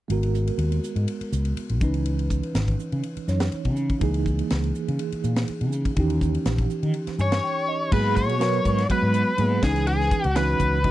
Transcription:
0.08 G#1 G#3 B3 F#4 A#4, ride
0.23 ride
0.34 hi-hat pedal
0.47 ride
0.58 D#2, ride
0.72 ride
0.83 hi-hat pedal
0.96 G#2, ride
1.08 ride
1.21 muted fretless electric bass stroke, ride
1.32 C#2, hi-hat pedal
1.45 ride
1.57 muted fretless electric bass stroke, ride
1.69 B1, ride
1.81 C#2 E3 C#4 D#4 B4, kick, hi-hat pedal
1.94 ride
2.06 ride
2.19 ride
2.30 kick, hi-hat pedal
2.43 ride
2.55 G#1, snare, ride
2.68 kick, ride
2.79 hi-hat pedal
2.92 C#3, ride
3.03 ride
3.17 muted fretless electric bass stroke, ride
3.27 F#2 E3 C#4 D#4 C#5, snare, hi-hat pedal
3.40 snare, ride
3.52 muted fretless electric bass stroke, ride
3.65 C#3, kick, ride
3.76 hi-hat pedal
3.90 kick, ride
3.99 C#2 E3 A#3 D#4 G#4, kick, ride
4.14 ride
4.26 kick, hi-hat pedal
4.39 ride
4.50 C#2, snare, ride
4.64 ride
4.75 hi-hat pedal
4.88 C#3, ride
4.99 ride
5.12 muted fretless electric bass stroke, ride
5.24 A#2, hi-hat pedal
5.36 snare, ride
5.48 muted fretless electric bass stroke, ride
5.61 C#3, ride
5.72 hi-hat pedal
5.85 kick, ride
5.96 D#2 E3 C#4 D#4 G4, kick, ride
6.10 ride
6.21 kick, hi-hat pedal
6.35 ride
6.46 A#1, snare, ride
6.58 kick, ride
6.70 hi-hat pedal
6.83 D#3, ride
6.94 ride
7.07 muted fretless electric bass stroke, snare, ride
7.18 G2 C#5 G#5 C#6, hi-hat pedal
7.32 snare, ride
7.44 G5
7.68 D#5
7.92 G#2 F#3 A#3 B3 G#4 B4, kick, crash
7.96 B5
8.17 C#5 C#6, kick, hi-hat pedal, ride
8.29 B2, ride
8.39 F#3 B3 A#4 B4, snare, ride
8.65 G#2, kick, hi-hat pedal, ride
8.78 snare, ride
8.89 F#3 G#3 B3 F#4 B4 B5, kick, ride
9.02 G#2
9.14 hi-hat pedal, ride
9.37 G#2 F#3 A#3 B3 G#4, ride
9.62 C#2 E3 C#4 D#4 G#4 B4 G#5, kick, snare, hi-hat pedal, ride
9.76 snare, ride
9.87 G#4 G#5, ride
10.00 snare
10.11 kick, hi-hat pedal, ride
10.24 C#2, ride
10.36 E3 C#4 D#4 F#4 B4 B5, snare, ride
10.60 C#2, kick, hi-hat pedal, ride
10.84 E3 C#4 D#4 F#4, kick, ride

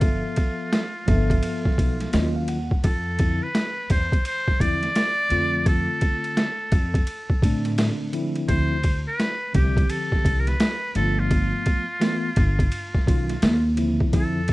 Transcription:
Already playing: G1 F3 B3 F4 A4 E5
0.01 kick, ride
0.36 kick, ride
0.73 snare, hi-hat pedal, ride
1.07 G1 F3 A#3 A4 E5, kick, ride
1.14 B3
1.30 kick, ride
1.43 ride
1.65 muted upright bass stroke, kick, snare
1.78 B1, kick, ride
2.00 snare, ride
2.13 D#2 D#3 F#3 C#4 F4 D#5, snare, hi-hat pedal, ride
2.36 F5
2.48 F#5, ride
2.71 kick
2.84 F2 A4, kick, ride
3.18 D3 F3 C4 E4, kick, ride
3.43 B4
3.55 snare, hi-hat pedal, ride
3.90 E2 C5, kick, ride
4.12 kick, ride
4.25 C5, ride
4.48 kick, snare
4.59 E2 D3 F3 C4 E4 D5, kick, ride
4.83 snare, ride
4.96 snare, hi-hat pedal, ride
5.30 F2 D3 A3 C4 F4, ride
5.66 A4, kick, ride
6.01 kick, ride
6.24 ride
6.37 snare, hi-hat pedal, ride
6.72 F2, kick, ride
6.94 kick, ride
7.07 ride
7.30 muted upright bass stroke, kick
7.42 A2 D3 A3 C4 D4, kick, ride
7.65 snare, ride
7.78 snare, hi-hat pedal, ride
8.12 D3 F3 C4 E4, ride
8.36 ride
8.48 D2 D3 F3 C4 E4 C5, kick, ride
8.84 kick, ride
9.08 B4
9.20 snare, hi-hat pedal, ride
9.53 C2 D3 F3 C4 G4, kick, ride
9.77 kick, ride
9.90 A4, ride
10.12 kick, snare
10.25 C2, kick, ride
10.40 A#4
10.47 B4, snare, ride
10.60 snare, hi-hat pedal, ride
10.95 G1 F3 A3 B3 F4 A4, ride
11.19 F4
11.31 kick, ride
11.66 kick, ride
12.00 E3 A3 B3 F4, snare, hi-hat pedal, ride
12.36 G1, kick, ride
12.59 kick, ride
12.72 ride
12.94 muted upright bass stroke, kick, snare
13.06 B1 D#3 F#3 C#4 F4, kick, ride
13.29 snare, ride
13.42 D#2, snare, hi-hat pedal, ride
13.77 D3 F3 C4 E4, ride
14.01 kick
14.12 F2 D3 F3 C4 E4 A4, kick, ride
14.48 kick, ride

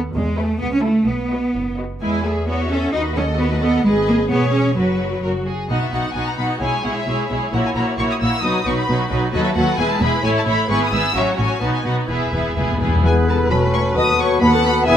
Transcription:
Already playing: A4 B4 F#5
0.15 E2 G#3
0.38 A3 G#4 B4 E5
0.61 C#2 B3
0.74 C#4
0.84 A3 E4 A4 E5
1.07 B1 B3
1.32 F#4 B4 D#5
1.55 F#1
1.77 F#4 B4 D#5
2.01 E2 G#3 E4 B4 G#5
2.24 A3 G#4 E5
2.47 B3 F#4 C#5 E5
2.70 C#4 A4 E5 F#5
2.93 D#2 D#4 F#4 B4 D#5
3.15 C#4 A4 D#5 F#5
3.38 B3 F#4 B4 D#5
3.51 A3
3.62 B3 A4 D#5 F#5
3.84 G#1 G#3 G#4 B4 D#5
4.08 A#3
4.30 E1 B3 G#4 C#5
4.53 C#4
4.76 F#1 F#3 F#4 B4 C#5
5.23 F#1 F#4 A#4 C#5
5.46 G#4
5.69 B1 B2 B3 D#4 F#4 D#5 F#5
5.83 E5
5.92 B1 B2 B3 D#4 F#4 F#5
6.14 B1 B2 B3 D#4 F#4 F#5 G#5
6.28 A#5
6.37 B1 B2 B3 D#4 F#4 F#5 B5
6.61 B1 B2 G#3 E4 G#4 C#5 G#5
6.84 B1 B2 G#3 E4 G#4 C#5 F#5
6.96 E5
7.07 B1 B2 G#3 E4 G#4 C#5
7.30 B1 B2 G#3 E4 G#4 C#5
7.52 A#1 A#2 A#3 E4 F#4 C#5 F#5
7.66 G#5
7.76 A#1 A#2 A#3 E4 F#4 C#5 A#5
7.98 A#1 A#2 A#3 E4 F#4 C#5 C#6
8.11 D#6
8.21 A#1 A#2 A#3 E4 F#4 C#5 E6
8.42 B1 B2 F#3 D#4 F#4 B4 D#6
8.65 B1 B2 F#3 D#4 F#4 B4 C#6
8.77 B5
8.88 B1 B2 F#3 D#4 F#4 B4
9.10 B1 B2 F#3 D#4 F#4 B4
9.32 D#2 F#3 F#4 A4 B4 D#5
9.44 E5
9.54 D#2 F#3 F#4 A4 B4 F#5
9.77 E1 E2 G#3 E4 G#4 B4 G#5
9.90 A5
10.01 E1 E2 G#3 E4 G#4 B4 B5
10.23 A1 A2 A3 E4 C#5 G#5
10.38 A5
10.46 A1 A2 A3 E4 C#5 B5
10.69 G#1 G#2 B3 E4 G#4 B4 C#6
10.84 D#6
10.92 G#1 G#2 B3 E4 G#4 B4 E6
11.15 A1 A2 F#3 C#4 F#4 C#5 E5
11.31 F#5
11.37 A1 A2 F#3 C#4 F#4 C#5 G#5
11.61 B1 B2 B3 D#4 F#4 B4 A5
11.75 G#5
11.84 B1 B2 B3 D#4 F#4 B4 F#5
12.09 E1 E2 B3 E4 G#4 B4 E5
12.17 E2
12.26 E2
12.33 E1 E2 B3 E4 G#4 B4
12.41 E2
12.49 E2
12.56 E1 C#2 E2 B3 E4 G#4 B4
12.64 E2
12.70 D#2 E2
12.81 E1 E2 B3 E4 G#4 B4
12.88 E2
12.96 E2
13.04 E1 E2 B3 E4 G#4 B4 G#5
13.27 B3 G#4 A4 A5
13.49 E1 E2 A3 C#4 F#4 A4 B4 B5
13.72 A3 F#4 C#5 C#6
13.96 D#2 B3 F#4 A4 D#5 D#6
14.19 B3 F#4 C#5 C#6
14.40 D#2 B3 F#4 A4 B4 F#5 B5
14.54 A4 A5
14.64 B3 F#4 B4 B5
14.86 E1 E2 B3 E4 G#4 E5 G#5

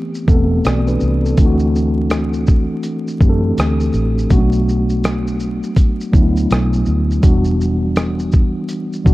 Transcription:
Already playing: E3 A3 B3 C4 G4
0.15 shaker
0.27 E1 E3 A3 B3 C4 A4, kick, shaker
0.65 B1 F#4 D5, cross-stick, closed hi-hat, shaker
0.87 D4 B4, shaker
1.00 C2, shaker
1.24 C4 A4, shaker
1.37 D2 E3 A3 C4 D4 F4, kick, closed hi-hat, shaker
1.46 F#4
1.59 shaker
1.76 shaker
2.10 cross-stick, closed hi-hat, shaker
2.33 shaker
2.47 kick, shaker
2.83 closed hi-hat, shaker
3.08 shaker
3.20 F#2 E3 A3 C4 D4 G4, kick, shaker
3.29 A4
3.58 D2, cross-stick, closed hi-hat, shaker
3.80 shaker
3.93 A1, shaker
4.18 shaker
4.30 B1 F#3 A3 B3 C#4 F#4, kick, closed hi-hat, shaker
4.38 D4
4.52 shaker
4.69 shaker
4.89 shaker
5.04 cross-stick, closed hi-hat, shaker
5.27 shaker
5.40 shaker
5.63 shaker
5.76 kick, closed hi-hat, shaker
6.01 shaker
6.12 D2 F#3 A3 B3 D4 E4, kick, shaker
6.37 shaker
6.51 B1, cross-stick, closed hi-hat, shaker
6.73 shaker
6.86 D2, shaker
7.11 shaker
7.21 E1 E3 G3 B3 D4 F#4, kick, closed hi-hat, shaker
7.45 shaker
7.61 shaker
7.96 cross-stick, closed hi-hat, shaker
8.19 shaker
8.32 kick, shaker
8.69 closed hi-hat, shaker
8.93 shaker
9.04 B1 E3 G3 B3 D4 F#4, kick, shaker

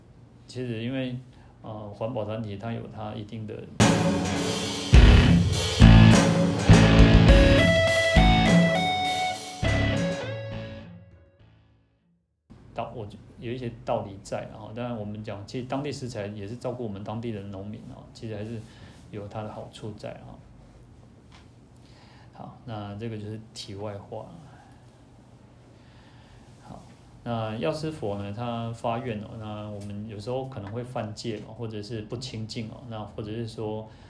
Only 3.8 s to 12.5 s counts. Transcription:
3.80 snare
4.24 snare
4.36 open hi-hat
4.93 C#1 C#2 G#2 C#3, kick, open hi-hat
5.22 muted distorted electric guitar stroke, muted fingered electric bass stroke
5.53 open hi-hat
5.80 A1 A2 E3 A3, kick
6.11 snare, open hi-hat
6.58 snare
6.68 A1 A2 E3 A3, snare
6.99 kick
7.14 kick
7.27 C#1 C#2 G#2 C#3 C#5, kick, open hi-hat
7.57 E5, muted distorted electric guitar stroke, muted fingered electric bass stroke, open hi-hat
7.87 E5, open hi-hat
8.15 A1 A2 E3 A3 F#5, kick, open hi-hat
8.46 E5, snare, open hi-hat
8.75 F#5, open hi-hat
9.05 open hi-hat
9.34 open hi-hat
9.62 C#1 C#2 G#2 C#3 E5
9.67 snare
9.92 C#5, muted distorted electric guitar stroke, muted fingered electric bass stroke, snare
10.10 snare
10.21 C#5, high tom
10.51 A1 A2 E3 A3, high tom
10.67 mid tom
10.82 mid tom
11.11 mid tom
11.26 mid tom
11.40 A1 A2 E3 A3, mid tom
11.70 floor tom
11.85 floor tom

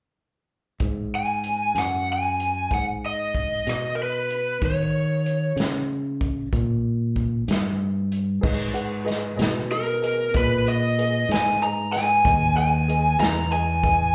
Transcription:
0.80 G#2, kick, closed hi-hat
1.15 G#5
1.44 closed hi-hat
1.75 F#2, cross-stick, closed hi-hat
1.79 F#5
2.13 G#5
2.40 closed hi-hat
2.71 G#2 F#5, kick, closed hi-hat
3.06 D#5
3.34 kick, closed hi-hat
3.67 B2 D#5, cross-stick, closed hi-hat
3.95 A#4
4.02 B4
4.30 closed hi-hat
4.62 D#3 C#5, kick, closed hi-hat
5.26 closed hi-hat
5.56 C#3, snare, closed hi-hat
6.21 kick, closed hi-hat
6.53 A#2, kick, closed hi-hat
7.16 kick, closed hi-hat
7.48 G2, snare, closed hi-hat
8.12 closed hi-hat
8.41 G#2 G#4 B4 D#5, kick, crash
8.73 G#4 B4 F#5, closed hi-hat
9.05 G#4 B4 D#5, closed hi-hat
9.10 snare
9.36 B2 G#4 B4 D#5, closed hi-hat
9.42 snare
9.70 G#4 A#4 B4 D#5, closed hi-hat
10.02 G#4 B4 D#5, closed hi-hat
10.33 A#2 G#4 B4 D#5, kick, closed hi-hat
10.65 G#4 B4 D#5, closed hi-hat
10.98 G#4 B4 D#5, closed hi-hat
11.29 G#2 G#4 B4 D#5 G#5, closed hi-hat
11.34 snare
11.61 G#4 B4 D#5 A#5, closed hi-hat
11.92 G#4 B4 D#5 G#5, closed hi-hat
11.96 snare
12.24 D#2 G#4 B4 D#5, kick, closed hi-hat
12.56 G#4 B4 D#5 G#5, closed hi-hat
12.88 G#4 B4 D#5, closed hi-hat
13.19 E2 G#4 B4 D#5 A#5, closed hi-hat
13.23 snare
13.51 G#4 B4 D#5 G#5, closed hi-hat
13.83 G#4 B4 D#5, kick, closed hi-hat

